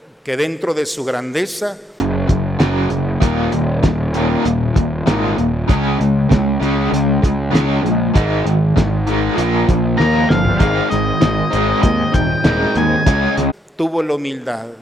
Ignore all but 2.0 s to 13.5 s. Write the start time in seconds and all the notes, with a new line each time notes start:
Already playing: F#2 C#3
2.00 F#1
2.27 F#1 F#2 C#3, kick, closed hi-hat
2.59 F#1 F#2 C#3 F#3, snare, closed hi-hat
2.89 F#1 F#2 C#3, closed hi-hat
3.20 D#1 D#2 A#2 D#3, kick, closed hi-hat
3.51 D#1 D#2 A#2, closed hi-hat
3.83 D#1 D#2 A#2, kick, snare, closed hi-hat
4.14 D#2 A#2 D#3, closed hi-hat
4.45 D#1 D#2 A#2, closed hi-hat
4.74 D#1 D#2 A#2, kick, closed hi-hat
5.06 G#1 D#2 A#2 D#3, snare, closed hi-hat
5.37 D#1 D#2 A#2, closed hi-hat
5.68 C#2 C#3 G#3 C#4, kick, closed hi-hat
5.99 C#2 C#3 G#3, closed hi-hat
6.30 C#2 C#3 G#3, kick, snare, closed hi-hat
6.60 C#2 C#3 G#3 C#4, closed hi-hat
6.91 C#2 C#3 G#3, closed hi-hat
7.22 C#2 C#3 G#3, kick, closed hi-hat
7.51 C#2 C#3 G#3 C#4
7.55 snare, closed hi-hat
7.82 A#1 C#3 G#3, closed hi-hat
8.14 G#1 G#2 D#3 G#3, kick, closed hi-hat
8.45 G#1 G#2 D#3, closed hi-hat
8.76 G#1 G#2 D#3, kick, snare, closed hi-hat
9.07 G#2 D#3 G#3, closed hi-hat
9.36 A#1 A#2 F3 A#3, closed hi-hat
9.67 A#1 A#2 F3, kick, closed hi-hat
9.97 D#2 A#2 F3 A#3 A#5, snare
10.28 G1 A#2 F3 A3 B3 F5, snare
10.34 C4 D4
10.39 E4 F4
10.45 G4 A4, floor tom
10.51 B4 C5
10.56 G#2 D#3 G#3 C4 G#4 D5 D#5 F5
10.60 G#1, kick, closed hi-hat
10.90 G#1 G#2 D#3 D#5, snare, closed hi-hat
11.21 G#1 G#2 D#3, snare, closed hi-hat
11.51 G#1 G#2 D#3 G#3, closed hi-hat
11.82 D#2 G#2 D#3 D#5, kick, closed hi-hat
12.13 D#1 G#2 D#3 G5, kick, closed hi-hat
12.44 D#1 G#2 D#3 G#3, snare, closed hi-hat
12.75 D#2 G#2 D#3 G#5, closed hi-hat
13.05 C#2 C#3 G#3 C#4 G#4 D#5, kick, closed hi-hat
13.37 C#2 C#3 G#3, snare, closed hi-hat